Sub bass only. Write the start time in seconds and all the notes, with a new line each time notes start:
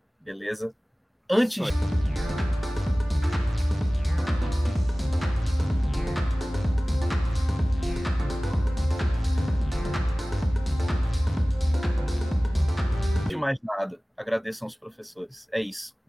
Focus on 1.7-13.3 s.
1.70 D2
2.15 D1
2.63 A1
3.10 D2
3.57 D2
4.05 D2
4.52 D2
4.99 D2
5.46 D2
5.94 D1
6.41 A1
6.88 D2
7.35 D2
7.82 D1
8.30 A1
8.77 D2
9.24 D2
9.72 D1
10.19 A1
10.66 D2
11.13 D2
11.61 D2
12.08 D2
12.55 D2
13.02 D2